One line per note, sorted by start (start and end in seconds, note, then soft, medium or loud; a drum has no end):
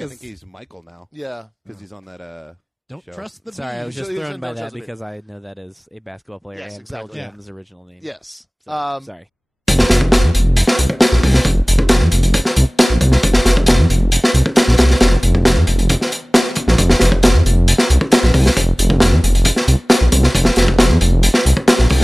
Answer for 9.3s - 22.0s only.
9.68 9.84 F1 medium
9.68 kick medium
9.68 closed hi-hat medium
9.79 snare medium
9.90 10.25 F1 medium
9.90 snare medium
9.90 closed hi-hat medium
10.01 kick medium
10.12 snare loud
10.12 closed hi-hat medium
10.23 10.31 F2 medium
10.34 10.63 F1 medium
10.34 closed hi-hat medium
10.57 closed hi-hat medium
10.67 snare medium
10.79 10.87 C2 medium
10.79 closed hi-hat medium
10.90 kick medium
11.01 snare loud
11.01 closed hi-hat medium
11.12 11.20 A#1 medium
11.12 snare soft
11.23 11.39 C2 medium
11.23 kick medium
11.23 open hi-hat medium
11.34 snare soft
11.45 11.61 F1 loud
11.45 kick medium
11.45 closed hi-hat medium
11.68 12.02 F1 medium
11.68 closed hi-hat medium
11.79 kick loud
11.89 snare loud
11.89 closed hi-hat medium
12.01 12.09 F2 medium
12.12 12.40 F1 medium
12.12 closed hi-hat medium
12.23 closed hi-hat soft
12.34 kick loud
12.34 closed hi-hat medium
12.45 snare soft
12.56 12.65 C2 medium
12.56 closed hi-hat medium
12.79 snare loud
12.79 closed hi-hat medium
12.90 12.98 A#1 medium
13.01 13.17 C2 medium
13.01 kick medium
13.01 closed hi-hat medium
13.12 snare soft
13.23 13.39 F1 medium
13.23 kick loud
13.23 closed hi-hat medium
13.33 snare medium
13.45 13.80 F1 medium
13.45 snare soft
13.45 closed hi-hat medium
13.57 kick medium
13.66 snare loud
13.66 closed hi-hat medium
13.79 13.87 F2 medium
13.89 14.18 F1 medium
13.89 closed hi-hat medium
14.12 closed hi-hat medium
14.24 snare medium
14.34 14.42 C2 medium
14.34 closed hi-hat medium
14.46 kick medium
14.56 snare loud
14.56 closed hi-hat medium
14.68 14.76 A#1 medium
14.68 snare soft
14.78 14.95 C2 medium
14.78 snare loud
14.78 closed hi-hat medium
14.90 snare soft
15.00 15.17 F1 loud
15.00 snare medium
15.00 closed hi-hat medium
15.23 15.58 F1 medium
15.23 closed hi-hat medium
15.35 kick medium
15.45 snare loud
15.45 closed hi-hat medium
15.56 15.64 F2 medium
15.67 15.96 F1 medium
15.67 closed hi-hat medium
15.79 closed hi-hat soft
15.89 kick loud
15.89 closed hi-hat medium
16.01 snare soft
16.12 closed hi-hat medium
16.34 snare loud
16.34 closed hi-hat medium
16.55 kick medium
16.55 closed hi-hat medium
16.67 16.76 A#1 loud
16.67 snare soft
16.78 16.95 F1 medium
16.78 kick loud
16.78 closed hi-hat medium
16.90 snare medium
17.00 17.36 F1 medium
17.00 snare soft
17.00 closed hi-hat medium
17.12 kick loud
17.23 snare loud
17.23 closed hi-hat medium
17.34 17.42 F2 medium
17.45 17.74 F1 medium
17.45 closed hi-hat medium
17.68 closed hi-hat medium
17.78 snare medium
17.90 17.98 C2 medium
17.90 closed hi-hat medium
18.01 kick medium
18.12 snare loud
18.12 closed hi-hat medium
18.23 18.31 A#1 medium
18.23 snare soft
18.34 18.50 C2 medium
18.34 kick loud
18.34 open hi-hat medium
18.46 snare soft
18.57 18.73 F1 loud
18.57 kick loud
18.57 closed hi-hat medium
18.79 19.14 F1 medium
18.79 closed hi-hat medium
18.90 kick medium
19.00 snare loud
19.00 closed hi-hat medium
19.12 19.20 F2 medium
19.23 19.52 F1 medium
19.23 closed hi-hat medium
19.35 closed hi-hat soft
19.45 kick loud
19.45 closed hi-hat medium
19.56 snare soft
19.67 19.76 C2 medium
19.67 closed hi-hat medium
19.90 snare loud
19.90 closed hi-hat medium
20.01 20.09 A#1 medium
20.12 20.28 C2 medium
20.12 kick medium
20.12 closed hi-hat medium
20.23 snare soft
20.35 20.50 F1 medium
20.35 kick loud
20.35 closed hi-hat medium
20.45 snare medium
20.56 20.91 F1 medium
20.56 snare medium
20.56 closed hi-hat medium
20.68 kick medium
20.79 snare loud
20.79 closed hi-hat medium
20.90 20.98 F2 medium
21.01 21.29 F1 medium
21.01 closed hi-hat medium
21.23 closed hi-hat medium
21.34 snare medium
21.45 21.53 C2 medium
21.45 closed hi-hat medium
21.57 kick medium
21.68 snare loud
21.68 closed hi-hat medium
21.78 21.87 A#1 medium
21.78 snare soft
21.89 22.04 C2 medium
21.89 kick medium
21.89 open hi-hat medium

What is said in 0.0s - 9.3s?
I think he's Michael now yeah. because he's on that. Don't show. trust the. Sorry, I was just So thrown by that Trust the Bee. because I know that is a basketball player Yes, and exactly. Pearl Yeah. Original name. Yes. So, um, sorry.